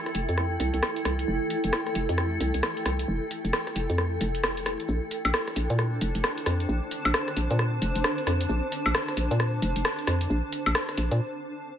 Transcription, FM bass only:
0.15 0.27 F1 medium
0.29 0.58 F2 medium
0.60 0.72 C2 loud
0.74 0.81 C2 medium
1.05 1.25 C2 medium
1.28 1.39 F1 loud
1.64 1.72 F1 loud
1.96 2.07 F1 medium
2.09 2.38 F2 medium
2.41 2.52 C2 loud
2.55 2.62 C2 medium
2.86 3.05 C2 medium
3.08 3.20 F1 loud
3.45 3.52 F1 loud
3.76 3.87 F1 medium
3.90 4.19 F2 medium
4.21 4.76 F1 loud
4.89 5.00 A#1 loud
5.25 5.32 A#1 loud
5.56 5.68 A#1 medium
5.70 5.99 A#2 medium
6.02 6.13 F1 loud
6.15 6.23 F1 medium
6.47 6.66 F2 medium
6.69 6.81 A#1 loud
7.05 7.13 A#1 medium
7.37 7.48 A#1 medium
7.51 7.80 A#2 loud
7.82 7.93 F1 loud
7.96 8.03 F1 medium
8.27 8.47 F2 medium
8.49 8.61 A#1 loud
8.86 8.93 A#1 loud
9.17 9.29 A#1 medium
9.31 9.60 A#2 medium
9.62 9.74 F1 loud
9.76 9.83 F1 medium
10.08 10.27 F2 medium
10.30 10.42 A#1 loud
10.67 10.74 A#1 medium
10.98 11.09 A#1 medium
11.11 11.20 A#2 medium

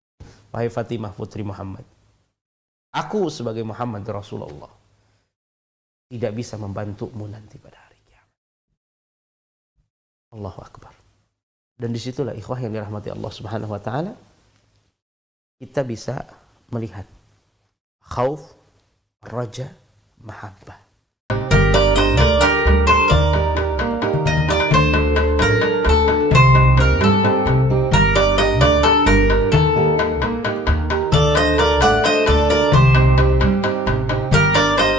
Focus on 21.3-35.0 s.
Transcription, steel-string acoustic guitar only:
21.30 21.50 C3 medium
21.30 21.46 C4 soft
21.30 21.47 D#4 soft
21.30 21.47 G4 medium
21.52 21.96 G3 medium
21.73 21.95 D4 medium
21.73 21.95 G4 soft
21.73 21.96 A#4 medium
21.96 22.33 D4 soft
21.96 22.33 G4 soft
21.96 22.34 A#4 medium
22.20 22.64 D3 medium
22.42 22.79 D4 soft
22.42 22.79 G4 soft
22.42 22.79 A#4 medium
22.67 23.10 G3 medium
22.89 23.07 D4 soft
22.89 23.07 G4 soft
22.89 23.07 A#4 medium
23.12 23.56 D#3 medium
23.35 23.56 D#4 soft
23.35 23.56 G4 soft
23.35 23.57 A#4 medium
23.57 23.94 D#4 soft
23.57 23.94 G4 soft
23.57 23.94 A#4 medium
23.80 24.25 A#3 medium
24.02 24.39 D#4 soft
24.02 24.40 G4 soft
24.02 24.40 A#4 medium
24.26 24.70 D#3 medium
24.48 24.67 D#4 soft
24.48 24.67 G4 soft
24.48 24.67 A#4 medium
24.71 25.16 D3 medium
24.93 25.16 D4 soft
24.93 25.16 F#4 soft
24.93 25.17 A4 medium
25.17 25.54 D4 soft
25.17 25.54 F#4 soft
25.17 25.55 A4 medium
25.41 25.85 F#3 medium
25.63 26.00 D4 medium
25.63 26.00 F#4 soft
25.63 26.00 A4 medium
25.86 26.31 D3 medium
26.09 26.27 D4 soft
26.09 26.28 F#4 soft
26.09 26.28 A4 medium
26.32 26.77 C3 medium
26.54 26.76 C4 soft
26.54 26.77 D#4 soft
26.54 26.77 G4 medium
26.77 27.14 C4 soft
26.77 27.15 D#4 soft
26.77 27.15 G4 medium
27.01 27.45 G3 medium
27.23 27.60 C4 medium
27.23 27.61 D#4 soft
27.23 27.61 G4 medium
27.46 27.91 C3 medium
27.70 27.88 C4 soft
27.70 27.89 D#4 soft
27.70 27.89 G4 medium
27.93 28.37 G3 medium
28.15 28.38 D4 soft
28.15 28.38 G4 soft
28.15 28.38 A#4 medium
28.39 28.75 D4 soft
28.39 28.75 G4 soft
28.39 28.76 A#4 soft
28.62 29.06 D3 medium
28.84 29.21 D4 medium
28.84 29.21 G4 soft
28.84 29.22 A#4 medium
29.07 29.52 G3 medium
29.30 29.48 D4 soft
29.30 29.48 G4 soft
29.30 29.49 A#4 medium
29.53 29.97 D#3 medium
29.76 29.99 A#3 medium
29.76 29.97 D#4 soft
29.76 29.98 G4 soft
29.99 30.22 A#3 soft
29.99 30.35 D#4 soft
29.99 30.35 G4 soft
30.23 30.45 A#3 medium
30.45 30.82 A#3 medium
30.45 30.81 D#4 soft
30.45 30.82 G4 soft
30.68 31.12 D#3 medium
30.90 31.08 D#4 soft
30.90 31.09 G4 soft
30.90 31.09 A#4 soft
31.13 31.58 D3 medium
31.36 31.58 D4 soft
31.36 31.59 F#4 soft
31.36 31.59 A4 medium
31.59 31.95 D4 soft
31.59 31.96 F#4 soft
31.59 31.96 A4 medium
31.83 32.26 A3 medium
32.05 32.41 D4 soft
32.05 32.41 F#4 soft
32.05 32.42 A4 medium
32.28 32.72 D3 medium
32.50 32.68 D4 soft
32.50 32.68 F#4 soft
32.50 32.69 A4 medium
32.74 33.17 C3 medium
32.95 33.17 C4 soft
32.95 33.17 D#4 soft
32.95 33.18 G4 medium
33.18 33.55 C4 soft
33.18 33.55 D#4 soft
33.18 33.55 G4 medium
33.41 33.85 G3 medium
33.64 34.00 C4 soft
33.64 34.01 D#4 soft
33.64 34.01 G4 medium
33.87 34.31 C3 medium
34.10 34.28 C4 medium
34.10 34.28 D#4 soft
34.10 34.28 G4 medium
34.32 34.77 G3 medium
34.55 34.77 D4 medium
34.55 34.78 G4 soft
34.55 34.78 A#4 medium
34.78 34.99 D4 soft
34.78 34.99 G4 soft
34.78 34.99 A#4 medium

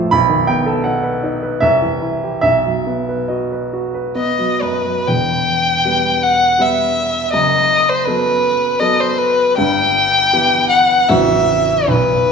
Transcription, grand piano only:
0.00 0.15 A2 medium
0.00 0.15 F3 medium
0.00 0.16 C4 medium
0.00 0.16 F4 medium
0.00 0.15 A4 medium
0.00 0.16 C5 medium
0.00 0.15 A5 loud
0.11 1.59 B1 medium
0.11 0.48 B5 loud
0.29 0.59 D#3 soft
0.47 0.78 B3 soft
0.47 0.85 G5 medium
0.66 0.96 A4 medium
0.84 1.16 D#4 soft
0.84 1.62 F#5 medium
1.03 1.35 B4 soft
1.23 1.55 D#4 medium
1.43 1.63 B4 soft
1.60 2.42 C2 medium
1.60 2.40 E5 medium
1.82 2.15 E3 soft
2.02 2.36 E4 soft
2.24 2.45 G4 soft
2.41 5.02 B1 medium
2.41 3.29 E5 medium
2.66 3.00 F#3 soft
2.87 3.21 B3 soft
3.09 3.43 B4 soft
3.28 3.64 F#4 soft
3.28 4.15 D#5 soft
3.52 3.86 B4 soft
3.73 4.08 F#4 soft
3.94 4.29 B4 soft
4.15 4.52 B3 soft
4.39 4.76 F#3 soft
4.62 4.98 F#2 soft
4.85 5.07 F#3 soft
5.08 7.30 E1 soft
5.08 7.30 E2 soft
5.85 6.56 G3 soft
5.85 6.57 B3 soft
5.85 6.57 B4 soft
6.59 7.29 G3 soft
6.59 7.29 B3 soft
6.59 7.29 B4 soft
7.33 9.53 F#1 soft
7.33 9.53 F#2 soft
8.07 8.76 F#3 soft
8.07 8.76 B3 soft
8.07 8.76 A4 soft
8.80 9.54 F#3 soft
8.80 9.54 B3 soft
8.80 9.54 A4 soft
9.58 11.04 G1 medium
9.58 11.04 G2 medium
10.33 11.05 E3 soft
10.33 11.05 B3 soft
10.33 11.05 G4 soft
11.09 11.86 A0 medium
11.09 11.86 A1 medium
11.09 11.84 F#3 soft
11.09 11.85 C4 soft
11.09 11.85 F#4 soft
11.88 12.31 B0 soft
11.88 12.31 B1 medium

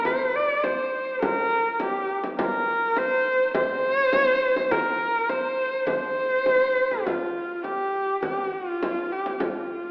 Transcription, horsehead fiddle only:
0.06 0.37 C5 medium
0.36 0.65 D5 loud
0.64 1.22 C5 medium
1.23 1.74 A#4 loud
1.74 1.83 A#4 medium
1.82 2.25 G4 medium
2.40 3.00 A#4 medium
2.98 3.54 C5 medium
3.55 4.73 C5 loud
4.71 5.31 A#4 medium
5.29 5.88 C5 medium
5.89 7.07 C5 loud
7.05 7.65 F4 medium
7.63 8.22 G4 medium
8.24 8.54 G4 medium
8.53 9.14 F4 medium
9.12 9.32 G4 medium
9.32 9.41 G4 medium
9.39 9.91 F4 medium

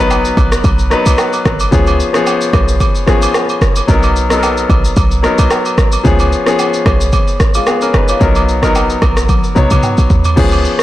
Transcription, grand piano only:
0.00 0.90 F#3 medium
0.00 0.91 B3 medium
0.00 0.92 D#4 medium
0.00 1.74 A#4 medium
0.00 0.76 B4 medium
0.90 1.59 F#3 medium
0.90 1.59 B3 medium
0.90 1.59 D#4 medium
0.90 1.60 B4 medium
1.71 2.06 F3 medium
1.71 2.06 B3 medium
1.71 2.07 C#4 medium
1.71 2.07 G#4 medium
2.13 2.91 F3 medium
2.13 2.92 B3 medium
2.13 2.92 C#4 medium
2.13 2.92 G#4 medium
3.06 3.75 F3 medium
3.06 3.75 B3 medium
3.06 3.76 C#4 medium
3.06 3.76 G#4 loud
3.87 4.22 F#3 medium
3.87 4.22 B3 medium
3.87 4.23 D#4 medium
3.87 4.23 A#4 medium
4.29 5.07 F#3 medium
4.29 5.08 B3 medium
4.29 5.08 D#4 medium
4.29 4.37 A4 medium
4.38 5.12 A#4 medium
5.23 5.91 F#3 medium
5.23 5.92 B3 medium
5.23 5.92 D#4 medium
5.23 5.92 A#4 medium
6.04 6.38 F3 medium
6.04 6.39 B3 medium
6.04 6.39 C#4 medium
6.04 6.40 G#4 medium
6.46 7.24 F3 medium
6.46 7.24 B3 medium
6.46 7.24 C#4 medium
6.46 7.25 G#4 medium
7.55 7.67 G#3 medium
7.55 7.66 F4 medium
7.67 7.81 B3 medium
7.67 7.81 G#4 medium
7.82 7.94 C#4 medium
7.82 7.93 A#4 medium
7.94 8.09 D#4 medium
7.94 8.08 B4 medium
8.09 8.35 F4 medium
8.09 8.35 C#5 medium
8.20 8.54 F#3 medium
8.20 8.55 B3 medium
8.20 8.55 D#4 medium
8.20 8.56 A#4 medium
8.62 9.40 F#3 medium
8.62 9.40 B3 medium
8.62 9.41 D#4 medium
8.62 9.41 A#4 medium
9.55 10.24 F#3 medium
9.55 10.24 B3 medium
9.55 10.24 D#4 medium
9.55 10.25 C#5 medium
10.36 10.83 F3 medium
10.36 10.83 B3 medium
10.36 10.83 C#4 medium
10.36 10.83 G#4 medium

